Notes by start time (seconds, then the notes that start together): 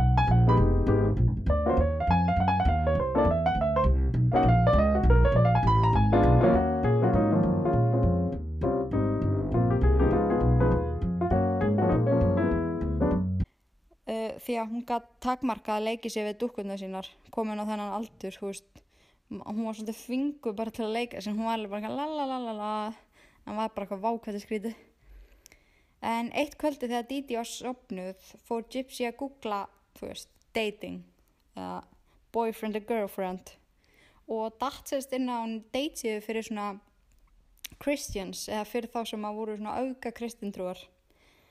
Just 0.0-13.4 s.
Already playing: B1
0.00 F#5
0.17 G#5
0.27 A#1 F#5
0.47 G#3 B3 D#4 G4 B5
0.57 F1
0.87 G#1 G#3 B3 D#4 G4
1.17 A#1
1.27 G#1
1.37 F#1
1.46 D2 D5
1.66 A#3 C#4 F4 F#4 C5
1.77 D#2 C#5
2.00 F5
2.07 F2 G#5
2.28 F5
2.36 F#2
2.40 F#5
2.48 G#5
2.60 F#5
2.65 D#2 F5
2.87 C#5
2.95 C2
3.00 C5
3.15 A#3 D4 E4 A4 D5
3.25 E2
3.31 E5
3.46 F#5
3.55 D2
3.61 E5
3.76 C5
3.84 C2
4.14 B1
4.33 A#3 C#4 D#4 F#4 F#5, muted upright bass stroke
4.43 A#1
4.48 F5
4.67 D5
4.73 C#2
4.78 D#5
4.95 F#4
5.03 B1
5.10 A#1 A#4
5.22 F#1 C#5
5.32 A#1
5.36 D5
5.45 F5
5.55 G#5
5.63 A1
5.67 B5
5.83 A#5
5.93 G#1 G#5
6.12 G#3 B3 D4 F4
6.23 B1
6.41 D#2 F#3 A#3 C#4 F4, muted upright bass stroke
6.53 D#2 A#3 C#4 F#4
6.83 A#2 G#4
7.02 F#3 A#3 C#4 F4 F#4
7.13 G#2 F#3 A#3 D#4
7.31 D#3 F3 F#3 A#3 C#4 F4
7.43 F#2
7.63 G#3 C#4 F4, muted upright bass stroke
7.73 A#2
7.92 G#3 C4 C#4 F4
8.03 F2
8.32 D#2
8.61 C2 G3 C4 C#4 F4
8.91 G#1 G3 C4 D#4
9.22 G1
9.52 A#1 A#3 C4 F4
9.70 G4
9.81 C2 G#4
10.00 F3 G#3 B3 D#4 G4
10.11 C#2 G#3 B3 F4
10.30 B3 F4 G#4
10.40 B1
10.60 F3 G#3 B3 D#4 F4 G#4 B4
10.71 D#2
11.01 F2
11.21 F4
11.30 F#2 A#3 C#4 F#4
11.61 G#2 G#4
11.78 F3 G#3 F#4
11.82 A#3 C#4
11.89 A#2 D#4
11.94 G#3 A#3
12.06 C#4
12.11 F3 A#3
12.21 F#2
12.37 E4
12.41 G#3 B3
12.51 E2
12.81 D2
13.00 F#3 G#3 B3 D4
13.11 F#2
13.40 B1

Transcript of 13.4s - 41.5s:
uh, því að hún gætt takmarka að leiki sér við dúkkurna sínar komin á þennan aldur veist, hún var svolítið fingu bara til að leika sem hún var alveg bara lalalala en var bara eitthvað vákvæði skrítið. En eitt kvöldi þegar Didi var sopnuð fór Gypsy að googla veist, dating uh, boyfriend or girlfriend og datt sérst inn á hún datesíðu fyrir svona Christians eða fyrir þá sem að voru svona auka kristintrúar